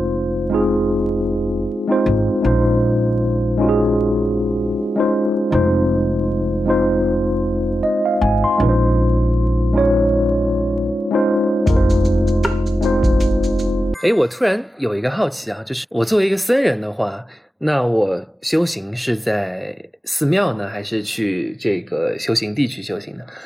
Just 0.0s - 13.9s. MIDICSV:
0, 0, Header, 1, 4, 480
1, 0, Start_track
1, 0, Key_signature, -5, "minor"
1, 0, Tempo, 769231
1, 1526, Time_signature, 4, 2, 24, 8
1, 8700, End_track
2, 0, Start_track
2, 0, Title_t, "Tine electric piano"
2, 0, Program_c, 0, 4
2, 0, Control_c, 0, 64, 127
2, 0, Note_on_c, 0, 56, 80
2, 0, Note_on_c, 0, 60, 71
2, 0, Note_on_c, 0, 63, 71
2, 0, Note_on_c, 0, 65, 73
2, 0, Note_on_c, 0, 72, 86
2, 84, Note_off_c, 0, 56, 0
2, 88, Note_off_c, 0, 60, 0
2, 91, Note_off_c, 0, 63, 0
2, 95, Note_off_c, 0, 65, 0
2, 98, Note_off_c, 0, 72, 0
2, 312, Note_on_c, 0, 56, 85
2, 318, Note_on_c, 0, 60, 72
2, 324, Note_on_c, 0, 63, 74
2, 332, Note_on_c, 0, 65, 74
2, 339, Note_on_c, 0, 68, 92
2, 899, Note_off_c, 0, 56, 0
2, 903, Note_off_c, 0, 60, 0
2, 906, Note_off_c, 0, 63, 0
2, 909, Note_off_c, 0, 65, 0
2, 913, Note_off_c, 0, 68, 0
2, 1170, Note_on_c, 0, 56, 83
2, 1177, Note_on_c, 0, 60, 82
2, 1183, Note_on_c, 0, 63, 75
2, 1191, Note_on_c, 0, 65, 74
2, 1198, Note_on_c, 0, 72, 93
2, 1420, Note_off_c, 0, 56, 0
2, 1423, Note_off_c, 0, 60, 0
2, 1426, Note_off_c, 0, 63, 0
2, 1430, Note_off_c, 0, 65, 0
2, 1434, Note_off_c, 0, 72, 0
2, 1512, Note_on_c, 0, 56, 79
2, 1519, Note_on_c, 0, 61, 75
2, 1526, Note_on_c, 0, 63, 75
2, 1532, Control_c, 0, 64, 0
2, 1532, Note_on_c, 0, 65, 70
2, 1539, Note_on_c, 0, 72, 94
2, 1642, Control_c, 0, 64, 127
2, 2006, Note_off_c, 0, 56, 0
2, 2009, Note_off_c, 0, 61, 0
2, 2013, Note_off_c, 0, 63, 0
2, 2016, Note_off_c, 0, 65, 0
2, 2019, Note_off_c, 0, 72, 0
2, 2232, Note_on_c, 0, 56, 88
2, 2240, Note_on_c, 0, 61, 78
2, 2247, Note_on_c, 0, 63, 74
2, 2253, Note_on_c, 0, 65, 76
2, 2261, Note_on_c, 0, 66, 70
2, 2300, Note_off_c, 0, 66, 0
2, 2300, Note_on_c, 0, 68, 96
2, 2820, Note_off_c, 0, 56, 0
2, 2823, Note_off_c, 0, 61, 0
2, 2827, Note_off_c, 0, 63, 0
2, 2830, Note_off_c, 0, 65, 0
2, 2854, Note_off_c, 0, 68, 0
2, 3094, Note_on_c, 0, 56, 87
2, 3101, Note_on_c, 0, 61, 72
2, 3107, Note_on_c, 0, 63, 79
2, 3114, Note_on_c, 0, 65, 75
2, 3120, Note_on_c, 0, 72, 92
2, 3342, Note_off_c, 0, 56, 0
2, 3345, Note_off_c, 0, 61, 0
2, 3348, Note_off_c, 0, 63, 0
2, 3352, Note_off_c, 0, 65, 0
2, 3355, Note_off_c, 0, 72, 0
2, 3435, Note_on_c, 0, 56, 77
2, 3441, Note_on_c, 0, 60, 71
2, 3449, Note_on_c, 0, 63, 74
2, 3454, Control_c, 0, 64, 0
2, 3455, Note_on_c, 0, 65, 68
2, 3462, Note_on_c, 0, 72, 85
2, 3575, Control_c, 0, 64, 127
2, 3927, Note_off_c, 0, 56, 0
2, 3930, Note_off_c, 0, 60, 0
2, 3934, Note_off_c, 0, 63, 0
2, 3937, Note_off_c, 0, 65, 0
2, 3941, Note_off_c, 0, 72, 0
2, 4153, Note_on_c, 0, 56, 82
2, 4160, Note_on_c, 0, 60, 77
2, 4166, Note_on_c, 0, 63, 76
2, 4174, Note_on_c, 0, 65, 83
2, 4180, Note_on_c, 0, 72, 94
2, 4740, Note_off_c, 0, 56, 0
2, 4744, Note_off_c, 0, 60, 0
2, 4747, Note_off_c, 0, 63, 0
2, 4751, Note_off_c, 0, 65, 0
2, 4753, Note_off_c, 0, 72, 0
2, 4886, Note_on_c, 0, 75, 66
2, 5018, Note_off_c, 0, 75, 0
2, 5026, Note_on_c, 0, 77, 70
2, 5121, Note_off_c, 0, 77, 0
2, 5126, Note_on_c, 0, 80, 72
2, 5258, Note_off_c, 0, 80, 0
2, 5266, Note_on_c, 0, 84, 66
2, 5353, Note_on_c, 0, 56, 82
2, 5362, Note_on_c, 0, 61, 75
2, 5367, Note_on_c, 0, 63, 73
2, 5372, Control_c, 0, 64, 0
2, 5375, Note_on_c, 0, 65, 73
2, 5381, Note_on_c, 0, 71, 69
2, 5420, Note_off_c, 0, 71, 0
2, 5422, Note_on_c, 0, 72, 87
2, 5482, Control_c, 0, 64, 127
2, 5493, Note_off_c, 0, 84, 0
2, 5846, Note_off_c, 0, 56, 0
2, 5850, Note_off_c, 0, 61, 0
2, 5853, Note_off_c, 0, 63, 0
2, 5857, Note_off_c, 0, 65, 0
2, 5881, Note_off_c, 0, 72, 0
2, 6074, Note_on_c, 0, 56, 83
2, 6080, Note_on_c, 0, 61, 76
2, 6086, Note_on_c, 0, 63, 76
2, 6094, Note_on_c, 0, 65, 77
2, 6100, Note_on_c, 0, 73, 97
2, 6660, Note_off_c, 0, 56, 0
2, 6664, Note_off_c, 0, 61, 0
2, 6667, Note_off_c, 0, 63, 0
2, 6670, Note_off_c, 0, 65, 0
2, 6674, Note_off_c, 0, 73, 0
2, 6932, Note_on_c, 0, 56, 82
2, 6938, Note_on_c, 0, 61, 76
2, 6945, Note_on_c, 0, 63, 75
2, 6952, Note_on_c, 0, 65, 83
2, 6958, Note_on_c, 0, 72, 92
2, 7181, Note_off_c, 0, 56, 0
2, 7184, Note_off_c, 0, 61, 0
2, 7187, Note_off_c, 0, 63, 0
2, 7191, Note_off_c, 0, 65, 0
2, 7194, Note_off_c, 0, 72, 0
2, 7273, Note_on_c, 0, 56, 84
2, 7280, Note_on_c, 0, 60, 71
2, 7286, Note_on_c, 0, 63, 69
2, 7292, Note_on_c, 0, 65, 76
2, 7293, Control_c, 0, 64, 0
2, 7300, Note_on_c, 0, 70, 75
2, 7340, Note_off_c, 0, 70, 0
2, 7341, Note_on_c, 0, 72, 90
2, 7385, Control_c, 0, 64, 127
2, 7766, Note_off_c, 0, 56, 0
2, 7770, Note_off_c, 0, 60, 0
2, 7773, Note_off_c, 0, 63, 0
2, 7776, Note_off_c, 0, 65, 0
2, 7800, Note_off_c, 0, 72, 0
2, 7994, Note_on_c, 0, 56, 87
2, 8001, Note_on_c, 0, 60, 79
2, 8008, Note_on_c, 0, 63, 77
2, 8014, Note_on_c, 0, 65, 74
2, 8021, Note_on_c, 0, 72, 90
2, 8580, Note_off_c, 0, 56, 0
2, 8584, Note_off_c, 0, 60, 0
2, 8588, Note_off_c, 0, 63, 0
2, 8591, Note_off_c, 0, 65, 0
2, 8594, Note_off_c, 0, 72, 0
2, 8700, End_track
3, 0, Start_track
3, 0, Title_t, "Upright bass"
3, 0, Program_c, 1, 32
3, 0, Note_on_c, 1, 29, 93
3, 1021, Note_off_c, 1, 29, 0
3, 1286, Note_on_c, 1, 32, 98
3, 1409, Note_off_c, 1, 32, 0
3, 1526, Note_on_c, 1, 34, 98
3, 2941, Note_off_c, 1, 34, 0
3, 3446, Note_on_c, 1, 29, 98
3, 4861, Note_off_c, 1, 29, 0
3, 5126, Note_on_c, 1, 32, 101
3, 5250, Note_off_c, 1, 32, 0
3, 5365, Note_on_c, 1, 34, 101
3, 6780, Note_off_c, 1, 34, 0
3, 7282, Note_on_c, 1, 29, 99
3, 8699, Note_off_c, 1, 29, 0
3, 8700, End_track
4, 0, Start_track
4, 0, Title_t, "Drums"
4, 7282, Note_on_c, 9, 36, 116
4, 7284, Note_on_c, 9, 42, 65
4, 7284, Note_on_c, 9, 82, 67
4, 7345, Note_off_c, 9, 36, 0
4, 7346, Note_off_c, 9, 42, 0
4, 7346, Note_off_c, 9, 82, 0
4, 7425, Note_on_c, 9, 82, 52
4, 7488, Note_off_c, 9, 82, 0
4, 7519, Note_on_c, 9, 82, 43
4, 7581, Note_off_c, 9, 82, 0
4, 7659, Note_on_c, 9, 82, 50
4, 7722, Note_off_c, 9, 82, 0
4, 7760, Note_on_c, 9, 42, 53
4, 7760, Note_on_c, 9, 82, 57
4, 7767, Note_on_c, 9, 37, 100
4, 7823, Note_off_c, 9, 42, 0
4, 7823, Note_off_c, 9, 82, 0
4, 7830, Note_off_c, 9, 37, 0
4, 7902, Note_on_c, 9, 82, 46
4, 7964, Note_off_c, 9, 82, 0
4, 8003, Note_on_c, 9, 82, 41
4, 8066, Note_off_c, 9, 82, 0
4, 8131, Note_on_c, 9, 36, 94
4, 8138, Note_on_c, 9, 82, 42
4, 8194, Note_off_c, 9, 36, 0
4, 8201, Note_off_c, 9, 82, 0
4, 8240, Note_on_c, 9, 42, 57
4, 8240, Note_on_c, 9, 82, 61
4, 8302, Note_off_c, 9, 42, 0
4, 8302, Note_off_c, 9, 82, 0
4, 8385, Note_on_c, 9, 82, 47
4, 8447, Note_off_c, 9, 82, 0
4, 8481, Note_on_c, 9, 82, 49
4, 8543, Note_off_c, 9, 82, 0
4, 8700, End_track
0, 0, End_of_file